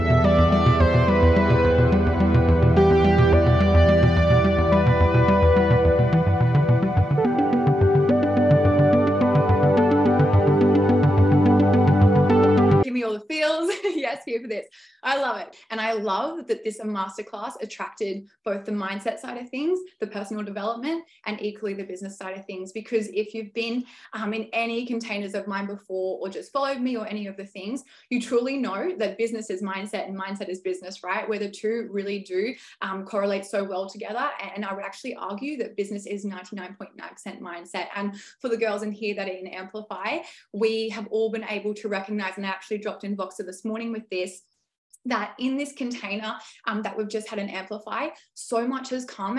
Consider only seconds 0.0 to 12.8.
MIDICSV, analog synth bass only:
0, 0, Header, 1, 2, 480
1, 0, Start_track
1, 0, Tempo, 560748
1, 204, Time_signature, 4, 2, 24, 8
1, 10984, End_track
2, 0, Start_track
2, 0, Title_t, "Analog synth bass"
2, 0, Program_c, 0, 38
2, 85, Note_on_c, 0, 47, 72
2, 165, Note_off_c, 0, 47, 0
2, 206, Note_on_c, 0, 55, 81
2, 319, Note_off_c, 0, 55, 0
2, 327, Note_on_c, 0, 40, 98
2, 405, Note_off_c, 0, 40, 0
2, 447, Note_on_c, 0, 55, 73
2, 559, Note_off_c, 0, 55, 0
2, 566, Note_on_c, 0, 47, 96
2, 613, Note_off_c, 0, 47, 0
2, 686, Note_on_c, 0, 40, 99
2, 733, Note_off_c, 0, 40, 0
2, 807, Note_on_c, 0, 47, 75
2, 886, Note_off_c, 0, 47, 0
2, 927, Note_on_c, 0, 55, 76
2, 1039, Note_off_c, 0, 55, 0
2, 1048, Note_on_c, 0, 40, 98
2, 1126, Note_off_c, 0, 40, 0
2, 1168, Note_on_c, 0, 55, 79
2, 1280, Note_off_c, 0, 55, 0
2, 1286, Note_on_c, 0, 47, 97
2, 1333, Note_off_c, 0, 47, 0
2, 1407, Note_on_c, 0, 40, 99
2, 1453, Note_off_c, 0, 40, 0
2, 1527, Note_on_c, 0, 47, 71
2, 1605, Note_off_c, 0, 47, 0
2, 1647, Note_on_c, 0, 55, 81
2, 1759, Note_off_c, 0, 55, 0
2, 1768, Note_on_c, 0, 40, 95
2, 1846, Note_off_c, 0, 40, 0
2, 1886, Note_on_c, 0, 55, 72
2, 1999, Note_off_c, 0, 55, 0
2, 2005, Note_on_c, 0, 47, 98
2, 2053, Note_off_c, 0, 47, 0
2, 2124, Note_on_c, 0, 40, 102
2, 2172, Note_off_c, 0, 40, 0
2, 2244, Note_on_c, 0, 47, 75
2, 2324, Note_off_c, 0, 47, 0
2, 2365, Note_on_c, 0, 55, 74
2, 2478, Note_off_c, 0, 55, 0
2, 2484, Note_on_c, 0, 40, 102
2, 2564, Note_off_c, 0, 40, 0
2, 2604, Note_on_c, 0, 55, 85
2, 2718, Note_off_c, 0, 55, 0
2, 2722, Note_on_c, 0, 47, 103
2, 2771, Note_off_c, 0, 47, 0
2, 2843, Note_on_c, 0, 40, 98
2, 2891, Note_off_c, 0, 40, 0
2, 2963, Note_on_c, 0, 47, 74
2, 3044, Note_off_c, 0, 47, 0
2, 3084, Note_on_c, 0, 55, 83
2, 3198, Note_off_c, 0, 55, 0
2, 3204, Note_on_c, 0, 40, 99
2, 3284, Note_off_c, 0, 40, 0
2, 3325, Note_on_c, 0, 55, 75
2, 3438, Note_off_c, 0, 55, 0
2, 3446, Note_on_c, 0, 47, 96
2, 3493, Note_off_c, 0, 47, 0
2, 3563, Note_on_c, 0, 40, 97
2, 3612, Note_off_c, 0, 40, 0
2, 3683, Note_on_c, 0, 47, 74
2, 3763, Note_off_c, 0, 47, 0
2, 3805, Note_on_c, 0, 55, 71
2, 3918, Note_off_c, 0, 55, 0
2, 3922, Note_on_c, 0, 40, 90
2, 4003, Note_off_c, 0, 40, 0
2, 4043, Note_on_c, 0, 55, 79
2, 4157, Note_off_c, 0, 55, 0
2, 4163, Note_on_c, 0, 47, 95
2, 4212, Note_off_c, 0, 47, 0
2, 4282, Note_on_c, 0, 40, 99
2, 4331, Note_off_c, 0, 40, 0
2, 4402, Note_on_c, 0, 47, 78
2, 4483, Note_off_c, 0, 47, 0
2, 4523, Note_on_c, 0, 55, 85
2, 4637, Note_off_c, 0, 55, 0
2, 4642, Note_on_c, 0, 40, 99
2, 4723, Note_off_c, 0, 40, 0
2, 4764, Note_on_c, 0, 55, 78
2, 4878, Note_off_c, 0, 55, 0
2, 4882, Note_on_c, 0, 47, 95
2, 4931, Note_off_c, 0, 47, 0
2, 5003, Note_on_c, 0, 40, 99
2, 5051, Note_off_c, 0, 40, 0
2, 5123, Note_on_c, 0, 47, 71
2, 5204, Note_off_c, 0, 47, 0
2, 5243, Note_on_c, 0, 52, 100
2, 5323, Note_off_c, 0, 52, 0
2, 5362, Note_on_c, 0, 43, 74
2, 5443, Note_off_c, 0, 43, 0
2, 5481, Note_on_c, 0, 47, 81
2, 5596, Note_off_c, 0, 47, 0
2, 5603, Note_on_c, 0, 50, 101
2, 5684, Note_off_c, 0, 50, 0
2, 5722, Note_on_c, 0, 47, 95
2, 5803, Note_off_c, 0, 47, 0
2, 5841, Note_on_c, 0, 55, 72
2, 5923, Note_off_c, 0, 55, 0
2, 5962, Note_on_c, 0, 43, 102
2, 6011, Note_off_c, 0, 43, 0
2, 6083, Note_on_c, 0, 50, 71
2, 6164, Note_off_c, 0, 50, 0
2, 6202, Note_on_c, 0, 59, 75
2, 6317, Note_off_c, 0, 59, 0
2, 6321, Note_on_c, 0, 62, 75
2, 6436, Note_off_c, 0, 62, 0
2, 6442, Note_on_c, 0, 59, 86
2, 6557, Note_off_c, 0, 59, 0
2, 6562, Note_on_c, 0, 50, 100
2, 6611, Note_off_c, 0, 50, 0
2, 6682, Note_on_c, 0, 43, 98
2, 6731, Note_off_c, 0, 43, 0
2, 6801, Note_on_c, 0, 50, 71
2, 6883, Note_off_c, 0, 50, 0
2, 6922, Note_on_c, 0, 59, 84
2, 7037, Note_off_c, 0, 59, 0
2, 7041, Note_on_c, 0, 62, 74
2, 7156, Note_off_c, 0, 62, 0
2, 7162, Note_on_c, 0, 59, 74
2, 7277, Note_off_c, 0, 59, 0
2, 7281, Note_on_c, 0, 50, 103
2, 7331, Note_off_c, 0, 50, 0
2, 7402, Note_on_c, 0, 43, 102
2, 7451, Note_off_c, 0, 43, 0
2, 7522, Note_on_c, 0, 50, 77
2, 7603, Note_off_c, 0, 50, 0
2, 7643, Note_on_c, 0, 59, 74
2, 7757, Note_off_c, 0, 59, 0
2, 7764, Note_on_c, 0, 62, 69
2, 7878, Note_off_c, 0, 62, 0
2, 7884, Note_on_c, 0, 59, 78
2, 7998, Note_off_c, 0, 59, 0
2, 8005, Note_on_c, 0, 50, 97
2, 8052, Note_off_c, 0, 50, 0
2, 8124, Note_on_c, 0, 43, 101
2, 8172, Note_off_c, 0, 43, 0
2, 8244, Note_on_c, 0, 50, 73
2, 8324, Note_off_c, 0, 50, 0
2, 8365, Note_on_c, 0, 59, 85
2, 8478, Note_off_c, 0, 59, 0
2, 8485, Note_on_c, 0, 62, 76
2, 8598, Note_off_c, 0, 62, 0
2, 8605, Note_on_c, 0, 59, 79
2, 8718, Note_off_c, 0, 59, 0
2, 8723, Note_on_c, 0, 50, 93
2, 8772, Note_off_c, 0, 50, 0
2, 8842, Note_on_c, 0, 43, 101
2, 8891, Note_off_c, 0, 43, 0
2, 8963, Note_on_c, 0, 50, 74
2, 9044, Note_off_c, 0, 50, 0
2, 9083, Note_on_c, 0, 59, 77
2, 9197, Note_off_c, 0, 59, 0
2, 9204, Note_on_c, 0, 62, 72
2, 9318, Note_off_c, 0, 62, 0
2, 9324, Note_on_c, 0, 59, 78
2, 9438, Note_off_c, 0, 59, 0
2, 9444, Note_on_c, 0, 50, 100
2, 9492, Note_off_c, 0, 50, 0
2, 9565, Note_on_c, 0, 43, 95
2, 9613, Note_off_c, 0, 43, 0
2, 9686, Note_on_c, 0, 50, 73
2, 9765, Note_off_c, 0, 50, 0
2, 9806, Note_on_c, 0, 59, 82
2, 9919, Note_off_c, 0, 59, 0
2, 9925, Note_on_c, 0, 62, 75
2, 10038, Note_off_c, 0, 62, 0
2, 10044, Note_on_c, 0, 59, 76
2, 10158, Note_off_c, 0, 59, 0
2, 10164, Note_on_c, 0, 50, 94
2, 10212, Note_off_c, 0, 50, 0
2, 10283, Note_on_c, 0, 43, 105
2, 10331, Note_off_c, 0, 43, 0
2, 10404, Note_on_c, 0, 50, 73
2, 10484, Note_off_c, 0, 50, 0
2, 10525, Note_on_c, 0, 59, 77
2, 10638, Note_off_c, 0, 59, 0
2, 10643, Note_on_c, 0, 62, 71
2, 10757, Note_off_c, 0, 62, 0
2, 10764, Note_on_c, 0, 59, 84
2, 10878, Note_off_c, 0, 59, 0
2, 10882, Note_on_c, 0, 50, 100
2, 10931, Note_off_c, 0, 50, 0
2, 10984, End_track
0, 0, End_of_file